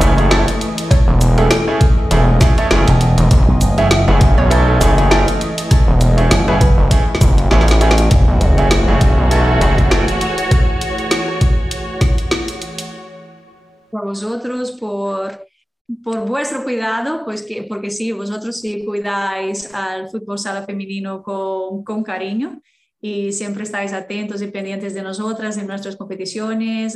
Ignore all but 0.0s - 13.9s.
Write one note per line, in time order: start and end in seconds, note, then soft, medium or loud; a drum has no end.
0.00 0.45 F#1 loud
0.00 8.07 E3 medium
0.00 8.07 A3 medium
0.00 0.12 A3 loud
0.00 0.12 C#4 medium
0.00 0.12 E4 medium
0.00 0.12 G#4 loud
0.00 8.10 D#5 medium
0.00 closed hi-hat medium
0.00 shaker medium
0.18 0.29 A3 medium
0.18 0.29 C#4 medium
0.18 0.29 E4 medium
0.18 0.29 G#4 medium
0.18 closed hi-hat soft
0.31 0.42 A3 loud
0.31 0.42 C#4 medium
0.31 0.42 E4 medium
0.31 0.42 A4 loud
0.31 snare loud
0.48 closed hi-hat medium
0.61 closed hi-hat medium
0.78 closed hi-hat medium
0.91 1.15 C#5 medium
0.91 kick loud
0.91 cross-stick medium
0.91 closed hi-hat medium
1.08 1.49 E1 loud
1.21 closed hi-hat medium
1.21 shaker medium
1.38 1.52 A3 medium
1.38 1.51 C#4 medium
1.38 1.52 E4 medium
1.38 1.51 G#4 medium
1.38 1.46 A4 medium
1.38 closed hi-hat soft
1.51 1.62 A4 medium
1.51 snare loud
1.51 closed hi-hat medium
1.68 1.81 A3 medium
1.68 1.81 C#4 medium
1.68 1.81 E4 medium
1.68 1.81 G#4 loud
1.68 cross-stick soft
1.81 kick loud
1.81 closed hi-hat medium
2.11 2.39 E1 medium
2.11 2.22 A3 medium
2.11 2.22 C#4 medium
2.11 2.22 E4 medium
2.11 2.22 G#4 medium
2.11 closed hi-hat medium
2.41 2.52 A3 loud
2.41 2.52 C#4 medium
2.41 2.52 E4 medium
2.41 2.52 G#4 loud
2.41 kick loud
2.41 snare medium
2.41 closed hi-hat medium
2.41 shaker medium
2.58 2.66 A3 medium
2.58 2.66 C#4 medium
2.58 2.66 E4 medium
2.58 2.66 A4 loud
2.58 closed hi-hat soft
2.71 2.85 F#1 loud
2.71 2.88 A3 medium
2.71 2.88 C#4 medium
2.71 2.88 E4 medium
2.71 2.88 G#4 loud
2.71 snare loud
2.88 3.15 E1 loud
2.88 closed hi-hat medium
3.01 closed hi-hat medium
3.18 3.29 E1 loud
3.18 closed hi-hat medium
3.31 3.45 F#1 loud
3.31 kick loud
3.31 closed hi-hat medium
3.48 3.59 B1 loud
3.61 4.05 F#1 loud
3.61 closed hi-hat medium
3.61 shaker medium
3.78 3.86 A3 loud
3.78 3.86 C#4 medium
3.78 3.86 E4 medium
3.78 3.86 G#4 loud
3.78 4.01 E5 medium
3.78 closed hi-hat soft
3.91 snare loud
3.91 closed hi-hat medium
4.08 4.35 F#1 loud
4.08 4.48 A3 loud
4.08 4.48 C#4 medium
4.08 4.48 E4 medium
4.08 4.48 G#4 loud
4.08 4.31 F#5 medium
4.21 kick loud
4.21 closed hi-hat medium
4.38 4.79 B1 medium
4.38 4.61 C#5 medium
4.50 4.78 A3 loud
4.50 4.78 C#4 medium
4.50 4.78 E4 medium
4.50 4.78 A4 loud
4.50 closed hi-hat medium
4.68 cross-stick soft
4.81 5.25 F#1 loud
4.81 4.92 A3 loud
4.81 4.92 C#4 medium
4.81 4.92 E4 medium
4.81 4.92 G#4 loud
4.81 closed hi-hat medium
4.81 shaker medium
4.98 5.09 A3 medium
4.98 5.09 C#4 medium
4.98 5.09 E4 medium
4.98 5.09 G#4 medium
4.98 closed hi-hat soft
5.11 5.22 A3 medium
5.11 5.22 C#4 medium
5.11 5.22 E4 medium
5.11 5.22 A4 loud
5.11 snare loud
5.28 closed hi-hat medium
5.41 closed hi-hat medium
5.58 closed hi-hat medium
5.71 kick loud
5.71 cross-stick medium
5.71 closed hi-hat medium
5.88 6.29 E1 loud
6.01 closed hi-hat medium
6.01 shaker medium
6.17 6.31 A3 medium
6.17 6.31 C#4 medium
6.17 6.31 E4 medium
6.17 6.31 G#4 medium
6.17 closed hi-hat soft
6.31 6.75 F#1 loud
6.31 snare loud
6.31 closed hi-hat medium
6.48 6.62 A3 medium
6.48 6.62 C#4 medium
6.48 6.62 E4 medium
6.48 6.62 G#4 loud
6.48 6.56 B4 medium
6.48 cross-stick soft
6.61 6.72 B4 medium
6.61 kick loud
6.61 closed hi-hat medium
6.78 6.89 F#1 loud
6.91 7.02 A3 medium
6.91 7.02 C#4 medium
6.91 7.02 E4 medium
6.91 7.02 G#4 medium
6.91 kick medium
6.91 closed hi-hat medium
7.15 snare medium
7.21 7.49 F#1 loud
7.21 kick loud
7.21 closed hi-hat medium
7.21 shaker medium
7.38 closed hi-hat soft
7.51 8.09 A1 loud
7.51 7.62 A3 loud
7.51 7.62 C#4 medium
7.51 7.62 E4 medium
7.51 7.62 G#4 loud
7.51 snare medium
7.61 snare medium
7.68 snare medium
7.68 closed hi-hat medium
7.81 7.92 A3 medium
7.81 7.92 C#4 medium
7.81 7.92 E4 medium
7.81 7.92 G#4 loud
7.81 closed hi-hat medium
7.91 snare loud
7.98 closed hi-hat medium
8.11 8.26 F#1 loud
8.11 12.87 E3 medium
8.11 12.87 A3 medium
8.11 12.91 F#4 medium
8.11 12.87 G#4 medium
8.11 kick loud
8.11 closed hi-hat medium
8.11 sub drop medium
8.28 8.39 B1 loud
8.41 8.85 F#1 loud
8.41 closed hi-hat medium
8.58 8.66 A3 medium
8.58 8.66 C#4 medium
8.58 8.66 E4 medium
8.58 8.66 G#4 loud
8.58 closed hi-hat soft
8.71 snare loud
8.71 closed hi-hat medium
8.87 9.15 F#1 loud
8.87 9.28 A3 medium
8.87 9.28 C#4 medium
8.87 9.28 E4 medium
8.87 9.28 G#4 loud
8.87 12.91 C#5 medium
9.01 kick loud
9.01 closed hi-hat medium
9.18 9.59 B1 medium
9.31 9.58 A3 medium
9.31 9.58 C#4 medium
9.31 9.58 E4 medium
9.31 9.58 A4 loud
9.31 closed hi-hat medium
9.48 cross-stick soft
9.61 10.05 F#1 loud
9.61 9.72 A3 medium
9.61 9.72 C#4 medium
9.61 9.72 E4 medium
9.61 9.72 G#4 loud
9.61 closed hi-hat medium
9.78 9.89 A3 medium
9.78 9.89 C#4 medium
9.78 9.89 E4 medium
9.78 9.89 G#4 medium
9.78 kick medium
9.78 closed hi-hat soft
9.91 10.02 A3 medium
9.91 10.02 C#4 medium
9.91 10.02 E4 medium
9.91 10.02 A4 loud
9.91 snare loud
10.08 closed hi-hat medium
10.21 closed hi-hat medium
10.38 closed hi-hat medium
10.51 kick loud
10.51 cross-stick medium
10.51 closed hi-hat medium
10.81 closed hi-hat medium
10.98 closed hi-hat soft
11.11 snare loud
11.11 closed hi-hat medium
11.28 cross-stick soft
11.41 kick loud
11.41 closed hi-hat medium
11.71 closed hi-hat medium
12.01 kick loud
12.01 snare medium
12.01 closed hi-hat medium
12.18 closed hi-hat soft
12.31 snare loud
12.48 closed hi-hat medium
12.62 closed hi-hat medium
12.78 closed hi-hat medium